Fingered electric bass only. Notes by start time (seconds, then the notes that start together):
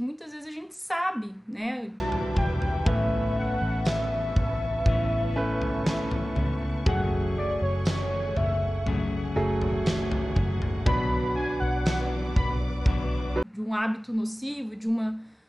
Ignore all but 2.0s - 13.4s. Already playing: B1
2.37 E1
2.87 A1
3.62 A1
4.37 A1
4.86 A1
6.36 C#2
6.87 F#1
7.62 F#1
8.37 F#1
9.36 F#1
10.36 F#1
10.87 B1
11.62 B1
12.37 B1
12.86 B1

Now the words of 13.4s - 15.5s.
De um hábito nocivo, de uma,